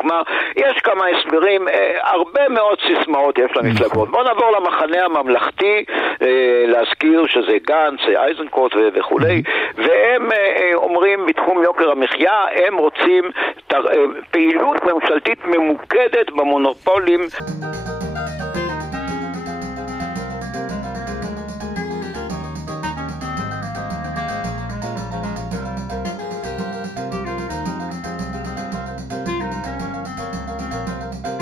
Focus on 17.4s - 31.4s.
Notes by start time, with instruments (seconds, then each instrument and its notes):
17.47 nylon-string guitar A#2, fingered electric bass D#3, muted cavaquinho stroke, pandeiro
17.61 nylon-string guitar A#3 D#4 G4, cavaquinho A#4 D#5 G5, pandeiro
17.73 fingered electric bass A#1, nylon-string guitar A#3 D#4 G4, pandeiro
17.86 cavaquinho A#4 D#5 G5, pandeiro
18.01 fingered electric bass D#2, nylon-string guitar D#3 A#3 D#4 G4, cavaquinho G4 A#4 D#5 G5, pandeiro
18.15 cavaquinho A#4 D#5 G5, soprano saxophone F5, pandeiro
18.27 soprano saxophone D#5, muted cavaquinho stroke, pandeiro
18.39 cavaquinho A#4 D#5 G5, soprano saxophone C#5, pandeiro
18.54 fingered electric bass D#2, nylon-string guitar A#2 A#3 D#4 G4, clarinet F4, soprano saxophone C5, pandeiro
18.69 clarinet D#4, cavaquinho A#4 D#5 G5, pandeiro
18.80 nylon-string guitar A#3 D#4 G4, cavaquinho G4 A#4 D#5 G5, pandeiro
18.92 fingered electric bass C2, clarinet C#4, cavaquinho A#4 D#5 G5, pandeiro
19.08 fingered electric bass F2, nylon-string guitar F3 C4 D#4 G#4, cavaquinho D#4 G#4 C5 F5, pandeiro
19.22 cavaquinho G#4 C5 F5, pandeiro
19.34 nylon-string guitar C4 D#4 G#4, clarinet C4, muted cavaquinho stroke, pandeiro
19.46 fingered electric bass F2, cavaquinho G#4 C5 F5, pandeiro
19.61 fingered electric bass C2, nylon-string guitar C3, pandeiro
19.76 nylon-string guitar C4 D#4 G#4, cavaquinho G#4 C5 F5, pandeiro
19.87 clarinet C4, cavaquinho D#4 G#4 C5 F5, pandeiro
20.00 fingered electric bass F2, nylon-string guitar G3 A#3 F4, cavaquinho G#4 C5 F5, pandeiro
20.15 fingered electric bass C2, nylon-string guitar C3, cavaquinho F4 A#4 C5 F5, pandeiro
20.30 cavaquinho A#4 C5 F5, pandeiro
20.41 clarinet A#3, muted cavaquinho stroke, pandeiro
20.54 fingered electric bass C3, nylon-string guitar G3 A#3 F4, cavaquinho A#4 C5 F5, pandeiro
20.69 fingered electric bass C2, nylon-string guitar G2, clarinet G#3, pandeiro
20.83 nylon-string guitar G3 A#3 F4, clarinet G3, cavaquinho A#4 C5 F5, pandeiro
20.95 clarinet A#3, cavaquinho F4 A#4 C5 F5, pandeiro
21.06 fingered electric bass C2, nylon-string guitar G#3 A#3 F4, cavaquinho A#4 C5 F5, pandeiro
21.22 fingered electric bass D2, nylon-string guitar D3, clarinet G#3, cavaquinho D4 A#4 D5 G#5, pandeiro
21.36 cavaquinho A#4 D5 G#5, pandeiro
21.48 muted cavaquinho stroke, pandeiro
21.60 fingered electric bass D2, nylon-string guitar G#3 A#3 F4, cavaquinho A#4 D5 G#5, pandeiro
21.75 fingered electric bass F2, nylon-string guitar D3, soprano saxophone G#4, pandeiro
21.89 nylon-string guitar G#3 A#3 F4, cavaquinho A#4 D5 G#5, pandeiro
22.02 cavaquinho D4 A#4 D5 G#5, soprano saxophone G4, pandeiro
22.13 fingered electric bass D2, nylon-string guitar A#3 C#4 G4, soprano saxophone F4, cavaquinho A#4 D5 G#5, pandeiro
22.30 fingered electric bass D#2, nylon-string guitar D#3, cavaquinho D#4 G4 C#5 D#5, soprano saxophone D#4, pandeiro
22.43 cavaquinho G4 C#5 D#5, pandeiro
22.55 muted cavaquinho stroke, pandeiro
22.67 fingered electric bass D#3, nylon-string guitar A#3 C#4 G4, cavaquinho G4 C#5 D#5, pandeiro
22.83 fingered electric bass D#2, nylon-string guitar A#2, clarinet D#4, pandeiro
22.96 nylon-string guitar A#3 C#4 G4, clarinet C#4, cavaquinho G4 C#5 D#5, pandeiro
23.09 cavaquinho D#4 G4 C#5 D#5, pandeiro
23.21 fingered electric bass D#2, clarinet C4, cavaquinho G4 C#5 D#5, pandeiro
23.36 fingered electric bass G#1, nylon-string guitar G#2 G3 C4 D#4, cavaquinho G#4 C5 D#5 G5, pandeiro
23.51 cavaquinho C5 D#5 G5, pandeiro
23.62 clarinet A#3, muted cavaquinho stroke, pandeiro
23.74 fingered electric bass G#1, nylon-string guitar G3 C4 D#4, cavaquinho C5 D#5 G5, pandeiro
23.90 fingered electric bass D#2, nylon-string guitar D#3, pandeiro
24.04 nylon-string guitar G3 C4 D#4, cavaquinho C5 D#5 G5, pandeiro
24.16 clarinet A#3, cavaquinho G#4 C5 D#5 G5, pandeiro
24.27 fingered electric bass G#1, nylon-string guitar F3 G#3 C#4, cavaquinho C5 D#5 G5, pandeiro
24.43 fingered electric bass A#1, nylon-string guitar A#2, cavaquinho G#4 C#5 F5 A#5, pandeiro
24.58 cavaquinho C#5 F5 A#5, pandeiro
24.69 clarinet G#3, muted cavaquinho stroke, pandeiro
24.82 fingered electric bass A#2, nylon-string guitar F3 G#3 C#4, cavaquinho C#5 F5 A#5, pandeiro
24.97 fingered electric bass A#1, nylon-string guitar F2, clarinet G3, pandeiro
25.11 clarinet F3, nylon-string guitar F3 G#3 C#4, cavaquinho C#5 F5 A#5, pandeiro
25.23 clarinet G#3, cavaquinho G#4 C#5 F5 A#5, pandeiro
25.36 fingered electric bass A#1, cavaquinho C#5 F5 A#5, pandeiro
25.51 fingered electric bass C2, nylon-string guitar C3 G3 A#3 F4, clarinet G3, cavaquinho F4 A#4 C5 F5, pandeiro
25.65 cavaquinho A#4 C5 F5, pandeiro
25.77 muted cavaquinho stroke, pandeiro
25.89 fingered electric bass C2, nylon-string guitar G3 A#3 F4, cavaquinho A#4 C5 F5, pandeiro
26.05 fingered electric bass G2, nylon-string guitar G2, soprano saxophone F4, pandeiro
26.19 nylon-string guitar G3 A#3 F4, soprano saxophone G#4, cavaquinho A#4 C5 F5, pandeiro
26.30 cavaquinho F4 A#4 C5 F5, pandeiro
26.43 fingered electric bass C2, nylon-string guitar G3 A#3 F4, soprano saxophone G4, cavaquinho A#4 C5 F5, pandeiro
26.58 fingered electric bass G2, nylon-string guitar C3 G3 A#3 F4, cavaquinho F4 A#4 C5 F5, pandeiro
26.72 cavaquinho A#4 C5 F5, pandeiro
26.84 muted cavaquinho stroke, pandeiro
26.96 fingered electric bass C3, nylon-string guitar G3 A#3 F4, cavaquinho A#4 C5 F5, pandeiro
27.11 fingered electric bass C2, nylon-string guitar G2, clarinet G4, pandeiro
27.25 nylon-string guitar G3 A#3 F4, clarinet F4, cavaquinho A#4 C5 F5, pandeiro
27.37 cavaquinho F4 A#4 C5 F5, pandeiro
27.49 fingered electric bass D#2, clarinet D#4, cavaquinho A#4 C5 F5, pandeiro
27.65 fingered electric bass F2, nylon-string guitar F3 G#3 D#4 G4, cavaquinho D#4 G#4 C5 F5, pandeiro
27.79 cavaquinho G#4 C5 F5, pandeiro
27.90 clarinet C4, muted cavaquinho stroke, pandeiro
28.03 fingered electric bass F2, nylon-string guitar G#3 D#4 G4, cavaquinho G#4 C5 F5, pandeiro
28.19 fingered electric bass C2, nylon-string guitar C3, pandeiro
28.33 nylon-string guitar G#3 D#4 G4, cavaquinho G#4 C5 F5, pandeiro
28.44 clarinet C4, cavaquinho D#4 G#4 C5 F5, pandeiro
28.56 fingered electric bass G2, nylon-string guitar G3 A#3 F4, cavaquinho G#4 C5 F5, pandeiro
28.72 fingered electric bass C2, nylon-string guitar C3, cavaquinho F4 A#4 C5 F5, pandeiro
28.86 cavaquinho A#4 C5 F5, pandeiro
28.98 muted cavaquinho stroke, pandeiro
29.10 fingered electric bass C3, nylon-string guitar G3 A#3 F4, cavaquinho A#4 C5 F5, pandeiro
29.26 fingered electric bass C2, nylon-string guitar G2, clarinet F4, pandeiro
29.39 nylon-string guitar G3 A#3 F4, clarinet D#4, cavaquinho A#4 C5 F5, pandeiro
29.51 cavaquinho F4 A#4 C5 F5, pandeiro
29.64 fingered electric bass C2, clarinet C#4, cavaquinho A#4 C5 F5, pandeiro
29.79 fingered electric bass G1, nylon-string guitar G2 F3 A#3 C#4, cavaquinho G4 A#4 C#5 F5, pandeiro
29.93 cavaquinho A#4 C#5 F5, pandeiro
30.05 clarinet C4, muted cavaquinho stroke, pandeiro
30.17 fingered electric bass G1, nylon-string guitar F3 A#3, cavaquinho A#4 C#5 F5, pandeiro
30.33 fingered electric bass C#2, nylon-string guitar G2, pandeiro
30.47 cavaquinho A#4 C#5 F5, pandeiro
30.59 nylon-string guitar F3 A#3 C#4, clarinet C4, cavaquinho G4 A#4 C#5 F5, pandeiro
30.71 fingered electric bass A#1, cavaquinho A#4 C#5 F5, pandeiro
30.86 fingered electric bass C2, nylon-string guitar C3 G3 A#3 F4, cavaquinho F4 A#4 C5 F5, pandeiro
31.00 cavaquinho A#4 C5 F5, pandeiro
31.12 muted cavaquinho stroke, pandeiro
31.24 fingered electric bass C3, nylon-string guitar G3 A#3 F4, cavaquinho A#4 C5 F5, pandeiro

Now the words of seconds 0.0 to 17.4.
מה, יש כמה הסברים, אה, הרבה מאוד סיסמאות יש למפלגות. בואו נעבור למחנה הממלכתי, אה, להזכיר שזה גנץ, איזנקוט ו- וכולי, והם אה, אה, אומרים בתחום יוקר המחיה, הם רוצים תר- פעילות ממשלתית ממוקדת במונופולים